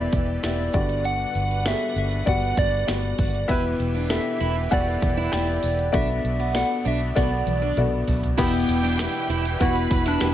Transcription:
Already playing: upright piano B2 B3 E4 G4 A4 E5, string section E3 E4 G4 B4, soft synth lead D5
0.12 fingered electric bass E1, kick, closed hi-hat
0.43 fingered electric bass E1, upright piano B3 E4 G4 E5, soft synth lead D5, snare, closed hi-hat
0.73 fingered electric bass G1, upright piano G2 D3 B3 F#4 G4 D5, string section G3 D4 B4 F#5, kick, closed hi-hat
0.89 closed hi-hat
1.05 soft synth lead F#5, closed hi-hat
1.35 fingered electric bass G1, closed hi-hat
1.51 closed hi-hat
1.65 upright piano B3 F#4 G4 G#4, soft synth lead E5, snare, closed hi-hat
1.72 upright piano A4
1.96 fingered electric bass G1, soft synth lead E5, closed hi-hat
2.26 fingered electric bass G1, upright piano B3 F#4 G4 D5, soft synth lead F#5, kick, closed hi-hat
2.57 fingered electric bass G1, soft synth lead D5, kick, closed hi-hat
2.87 fingered electric bass G1, upright piano B3 F#4 G4 D5, snare, closed hi-hat
3.18 fingered electric bass G1, kick, open hi-hat
3.34 closed hi-hat
3.48 fingered electric bass E1, upright piano B2 B3 E4 G4 E5, string section E3 E4 G4 B4, steel-string acoustic guitar E4, soft synth lead B4, kick, closed hi-hat
3.80 fingered electric bass E1, closed hi-hat
3.95 steel-string acoustic guitar D4, closed hi-hat
4.09 upright piano B3 E4 G4 A4, soft synth lead E5, snare, closed hi-hat
4.40 fingered electric bass E1, steel-string acoustic guitar E4, closed hi-hat
4.71 fingered electric bass E1, upright piano B3 E4 G4 F#5, steel-string acoustic guitar F#4, soft synth lead D5, kick, closed hi-hat
5.02 fingered electric bass E1, kick, closed hi-hat
5.17 steel-string acoustic guitar E4
5.32 fingered electric bass E1, upright piano B3 E4 G4 G5, soft synth lead D5, snare, closed hi-hat
5.63 fingered electric bass E1, open hi-hat
5.79 closed hi-hat
5.92 fingered electric bass B1, string section A3 B3 D4, upright piano B3 F#4 A4 D5, steel-string acoustic guitar D4, soft synth lead E5, kick, closed hi-hat
6.24 fingered electric bass B1, closed hi-hat
6.40 steel-string acoustic guitar B3
6.55 upright piano B3 F#4 A4 D5, soft synth lead F#5, snare, closed hi-hat
6.85 fingered electric bass B1, steel-string acoustic guitar D4, soft synth lead E5, closed hi-hat
7.15 fingered electric bass B1, upright piano B3 F#4 A4 D5, steel-string acoustic guitar B3, soft synth lead D5, kick, snare, closed hi-hat
7.46 fingered electric bass B1, closed hi-hat, high tom
7.62 steel-string acoustic guitar D4
7.77 fingered electric bass B1, upright piano B3 F#4 A4 D5, closed hi-hat, mid tom
8.07 fingered electric bass B1, floor tom, open hi-hat
8.23 closed hi-hat, floor tom
8.37 fingered electric bass E1, upright piano B2 B3 E4 G4, string section E3 G3 E4 B4, soft synth lead B3, steel-string acoustic guitar E4, violin section G4 G5, kick, open hi-hat, crash
8.54 open hi-hat
8.68 fingered electric bass E1, open hi-hat
8.83 steel-string acoustic guitar D4, open hi-hat
8.99 upright piano B3 E4 G4, snare, open hi-hat
9.15 open hi-hat
9.29 fingered electric bass E1, steel-string acoustic guitar E4, open hi-hat
9.45 open hi-hat
9.60 fingered electric bass E1, upright piano B3 E4 F#4, soft synth lead E4, steel-string acoustic guitar F#4, violin section B4 B5, kick, open hi-hat
9.76 open hi-hat
9.91 fingered electric bass E1, kick, open hi-hat
10.06 soft synth lead D4, steel-string acoustic guitar E4, snare, open hi-hat
10.21 fingered electric bass E1, upright piano B3 E4 G4, snare, open hi-hat

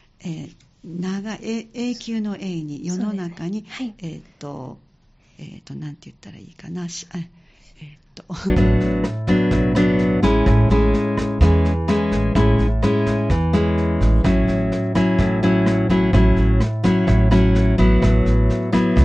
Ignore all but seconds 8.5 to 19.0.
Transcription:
8.56 upright bass A1, nylon-string guitar A2 F#3 B3 D4, kick, snare
8.80 snare
9.04 cross-stick, snare
9.27 nylon-string guitar F#3 B3 D4, kick, snare
9.51 upright bass B1, nylon-string guitar A2, kick, snare
9.75 nylon-string guitar F#3 B3 D4, cross-stick, snare
9.99 snare
10.22 upright bass A1, nylon-string guitar G#3 C#4 E4, kick, snare
10.46 upright bass A1, nylon-string guitar A2, kick, cross-stick, snare
10.69 upright bass A1, nylon-string guitar G#3 C#4 E4, snare
10.94 snare
11.17 kick, cross-stick, snare
11.41 upright bass E2, nylon-string guitar E3 G#3 C#4 E4, kick, snare
11.65 snare
11.88 nylon-string guitar G#3 C#4 E4, cross-stick, snare
12.12 upright bass A1, kick, snare
12.35 upright bass A1, nylon-string guitar A2 G#3 C#4 E4, kick, snare
12.58 upright bass A1, snare
12.82 nylon-string guitar G#3 C#4 E4, cross-stick, snare
13.06 kick, snare
13.30 upright bass E2, nylon-string guitar E3, kick, snare
13.53 nylon-string guitar G#3 C#4 E4, cross-stick, snare
13.78 snare
14.01 upright bass A1, kick, snare
14.24 upright bass A1, nylon-string guitar A2 F#3 C#4 E4, kick, cross-stick, snare
14.47 upright bass A1, snare
14.72 snare
14.95 nylon-string guitar F#3 C#4 E4, kick, cross-stick, snare
15.18 upright bass A1, nylon-string guitar A2, kick, snare
15.42 nylon-string guitar F#3 C#4 E4, snare
15.66 cross-stick, snare
15.89 upright bass A1, nylon-string guitar F#3 C#4 E4, kick, snare
16.13 upright bass A1, nylon-string guitar A2 F#3 C#4 E4, kick, snare
16.36 upright bass A1, snare
16.60 cross-stick, snare
16.84 nylon-string guitar F#3 C#4 E4, kick, snare
17.07 upright bass A1, nylon-string guitar A2, kick, snare
17.31 nylon-string guitar F#3 C#4 E4, cross-stick, snare
17.55 snare
17.78 upright bass A1, nylon-string guitar F#3 B3 E4, kick, snare
18.02 upright bass A1, nylon-string guitar A2, kick, cross-stick, snare
18.25 upright bass A1, snare
18.50 snare
18.72 nylon-string guitar F#3 B3 E4, kick, cross-stick, snare
18.96 upright bass C#2, nylon-string guitar A2, kick, snare

